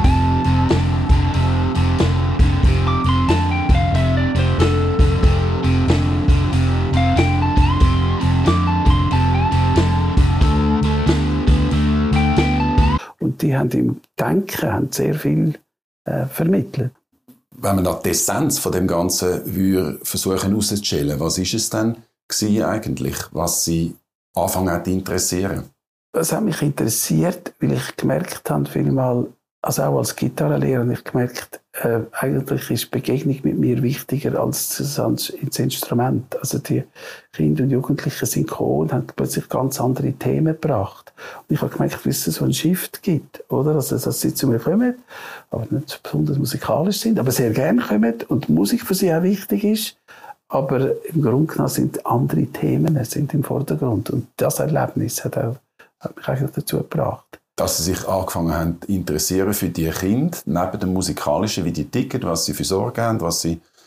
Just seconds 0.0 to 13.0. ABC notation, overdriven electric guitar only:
X:1
M:4/4
L:1/8
Q:"Swing" 1/4=92
K:Flyd
V:1 name="Overdriven electric guitar" clef=bass
[F,,C,] [F,,C,] [F,,D,] [F,,D,] [F,,C,] [F,,C,] [F,,D,] [F,,D,] | [F,,C,] [F,,C,] [F,,D,] [F,,D,] [F,,C,] [F,,C,] [F,,D,] [F,,D,] | [F,,C,] [F,,C,] [F,,D,] [F,,D,] [F,,C,] [F,,C,] [F,,D,] [F,,D,] | [F,,C,] [F,,C,] [F,,D,] [F,,D,] [F,,C,] [F,,C,] [F,,D,] [F,,D,] |
[D,A,] [D,A,] [D,B,] [D,B,] [D,A,] [D,A,] [D,B,] [D,B,] |]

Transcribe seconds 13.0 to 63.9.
Und die haben im Denken haben sehr viel äh, vermittelt. Wenn man nach die Essenz von dem Ganzen würde versuchen herauszustellen, was ist es denn eigentlich, was Sie anfangen hat interessieren? Es hat mich interessiert, weil ich gemerkt habe, vielmal, also auch als Gitarrenlehrer, ich gemerkt, äh, eigentlich ist Begegnung mit mir wichtiger als das Instrument. Also die Kinder und Jugendlichen sind gekommen und haben plötzlich ganz andere Themen gebracht. Und ich habe gemerkt, wie es so einen Shift gibt, oder? Also, dass sie zu mir kommen, aber nicht besonders musikalisch sind, aber sehr gerne kommen und Musik für sie auch wichtig ist. Aber im Grunde genommen sind andere Themen sind im Vordergrund. Und das Erlebnis hat, auch, hat mich eigentlich dazu gebracht. Dass Sie sich angefangen haben zu interessieren für die Kinder, neben dem Musikalischen, wie die ticken, was sie für Sorgen haben, was sie